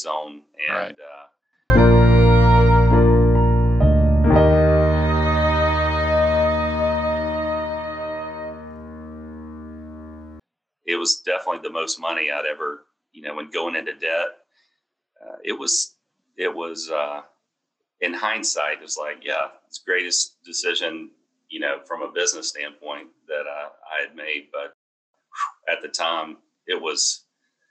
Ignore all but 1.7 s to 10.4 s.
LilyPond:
<<
  \new Staff \with { instrumentName = "Grand piano" } { \time 6/8 \key ees \major \tempo 4. = 39 << { bes,4. r8 bes''8 ees''8 | ees,2.~ | ees,2. | } \\ { <bes d' f' bes' d''>4 r8 <bes d' f' bes' d''>4 r8 | <bes ees' g' bes' ees''>2.~ | <bes ees' g' bes' ees''>2. | } >> }
  \new Staff \with { instrumentName = "Horn section" } { \time 6/8 \key ees \major <bes d' f' bes'>2 r4 | <ees' ees''>2.~ | <ees' ees''>2. | }
  \new Staff \with { instrumentName = "Fingered electric bass" } { \clef bass \time 6/8 \key ees \major bes,,2~ bes,,8 d,8 | ees,2.~ | ees,2. | }
>>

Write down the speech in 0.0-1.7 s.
zone. And, right. uh,